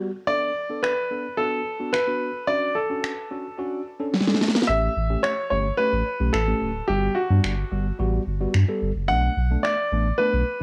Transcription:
Already playing: downlifter
0.27 B3 D4 A4 D5
0.70 B3 D4 A4
0.83 B4, finger snap
1.11 B3 D4 A4
1.37 B3 D4 F#4 A4
1.80 B3 D4 F#4
1.93 B4, finger snap
2.07 B3 D4 F#4
2.47 C#4 D4 F#4 D5
2.75 A4
2.90 C#4 D4 F#4
3.04 finger snap
3.31 C#4 D4 F#4
3.58 C#4 D4 F#4
4.00 C#4 D4 A4
4.14 snare
4.21 snare
4.27 C#4 D4 A4, snare
4.34 snare
4.41 snare
4.48 snare
4.55 snare
4.62 snare
4.67 A1 A3 C#4 G4 E5
4.96 A1
5.10 A3 C#4 G4
5.23 C#5, finger snap
5.50 G1 A3 C#4 G4 C#5
5.77 A3 C#4 G4 B4
5.93 A1
6.20 B1 A3 C#4 G4
6.33 A1 A4, finger snap
6.47 A3 C#4 G4
6.62 D1
6.88 G1 G3 B3 F#4 G4
7.15 F#4
7.30 G2 G3 B3 D4
7.44 G1, finger snap
7.72 G1 G3 B3 F#4
7.99 A1 G3 B3 F#4
8.27 G1
8.40 G3 B3 F#4
8.54 G2, finger snap
8.68 G3 B3 A4
8.82 G1
8.95 F#1
9.08 B1 A3 B3 D4 F#5
9.37 B1
9.51 A3 B3 D4
9.63 D5, finger snap
9.92 A1 A3 B3 D4
10.18 A3 B3 D4 B4
10.33 B1

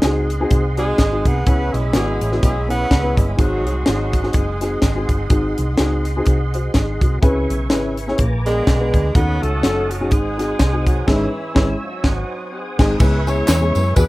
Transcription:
Already playing: G#2 C4 D#4 G#4 C5 D#5 F#5 G#5 C6
0.02 C#2 C4 D#4 F#4 G#4, snare, closed hi-hat
0.30 closed hi-hat
0.40 C4 D#4 F#4 G#4
0.51 C2, kick, closed hi-hat
0.77 G#3 C4 D#4 F#4 G#4, closed hi-hat
0.98 G#1, kick, snare, closed hi-hat
1.11 C4 D#4 F#4 G#4
1.25 C2 B3, kick, closed hi-hat
1.46 C#2 C#3 B3 C#4 E4 G#4 B4 C#5 E5 B5, kick, closed hi-hat
1.72 B1 G#3 G#4, closed hi-hat
1.93 G#1 G#3 B3 C#4 E4 F#4 G#4, snare, closed hi-hat
2.21 A1, closed hi-hat
2.31 B3 C#4 E4 F#4, snare
2.42 B1 G#3 B3 E4 G#4, kick, closed hi-hat
2.68 B3 C#4 E4 G#4 B4, closed hi-hat
2.91 C#2, kick, snare, closed hi-hat
3.03 B3 C#4 E4 B4
3.17 G1 G#3 G#4, kick, closed hi-hat
3.37 G#1 G#2 F#3 C4 D#4 F#4 G#4 D#5 F#5 C6, kick, closed hi-hat
3.66 C2 F#3, closed hi-hat
3.85 G#1 F#3 C4 D#4 F#4 G#4, snare, closed hi-hat
4.13 kick, closed hi-hat
4.23 C4 D#4 F#4 G#4, snare
4.33 F#1 G#3 C4 D#4 G#4, kick, closed hi-hat
4.61 C4 D#4 F#4 G#4, snare, closed hi-hat
4.82 G#1 G#3 C4 D#4 G#4, kick, snare, closed hi-hat
4.95 C4 D#4 F#4 G#4
5.09 G1, kick, closed hi-hat
5.29 G#1 G#2 C4 D#4 F#4 G#4, kick, closed hi-hat
5.58 C2, closed hi-hat
5.78 C#2 C4 D#4 F#4 G#4, snare, closed hi-hat
6.05 closed hi-hat
6.17 C4 D#4 F#4 G#4
6.26 C2, kick, closed hi-hat
6.54 F#4 C5, closed hi-hat
6.74 G#1 D#4 G#4, kick, snare, closed hi-hat
7.01 C2 C4 F#4, kick, closed hi-hat
7.22 C#2 C#3 C#4 E4 G#4 B4 C#5 E5 G#5 B5 C#6, kick, closed hi-hat
7.50 B1, closed hi-hat
7.70 G#1 C#4 E4 G#4 B4, snare, closed hi-hat
7.97 closed hi-hat
8.07 C#4 E4 G#4 C#5, snare
8.18 A#1 A#2 B4 D5 A#5 D6, kick, closed hi-hat
8.46 G#3 B3 D4 G#4 A#4, snare, closed hi-hat
8.67 B1, kick, snare, closed hi-hat
8.80 B3 D4 G#4 B4
8.94 D2, kick, closed hi-hat
9.15 D#2 D#3 B3 C#4 D#4 F#4 A4 B4 C#5 D#5 F#5 A5 D#6, kick, closed hi-hat
9.41 C#2 A3 C#4 F#4 A4, closed hi-hat
9.63 F#1 C#4 D#4 F#4 A4, snare, closed hi-hat
9.91 F#3 F#4, closed hi-hat
10.00 C#4 D#4 F#4 G#4
10.11 G#1 G#2 G#3 C4 D#4 G#4 C5 G#5, kick, closed hi-hat
10.37 C4 D#4 F#4 G#4, snare, closed hi-hat
10.59 C2, kick, snare, closed hi-hat
10.72 C4 D#4 F#4 G#4
10.87 F#3, kick, closed hi-hat
11.06 G#1 G#2 E3 G#3 C#4 E4 G#4 C#5 E5 E6, kick, snare, crash
11.55 G#1 E3 G#3 C#4 E4, kick, snare
11.83 F#3 C4 D#4 F#4
12.04 G#1 C5 D#5 F#5 D#6, kick, snare
12.52 C4 D#4 G#4
12.78 G#1 G#3 C4 D#4 G#4, kick, snare, crash
12.99 C#2 C#3 G#3 B3 C#4 E4 G#4 B4 E5 G#5 C#6, kick, crash, tambourine
13.26 G#3 B3 C#4 E4 G#4 C#5, ride, tambourine
13.48 E2, snare, clap, ride, tambourine
13.61 G#3 B3 C#4 E4 G#4
13.75 F#2, ride, tambourine
13.96 E2 E3 B3 D4 E4 F#4 G#4 B4 F#5 D6, kick, ride, tambourine

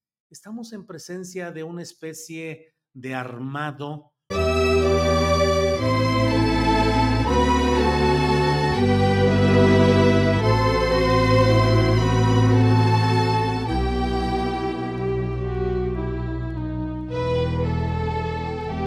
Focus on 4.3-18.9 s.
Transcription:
4.34 E2 B3 G4 E5 E6
4.83 D5 D6
5.79 A1 C4 E4 C5 C6
6.30 A4 A5
7.27 D2 F#4 B4 B5
7.77 A4 A5
8.76 G1 B3 G4 B4 G5
9.28 E4 E5
10.42 A1 C4 F#4 A4 C5 C6
10.96 F#4
11.48 E4
12.00 F#4 B4 B5
12.54 A4 A5
13.67 B1 B3 E4 G4 G5
15.39 F#4
15.96 E4
16.55 D#4
17.10 E1 E2 B4 E5
17.37 G5
17.64 A4 E5
17.91 G5
18.17 E5
18.42 G5
18.68 E1 E2 B3 G4 E5

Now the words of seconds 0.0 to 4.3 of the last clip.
Estamos en presencia de una especie de armado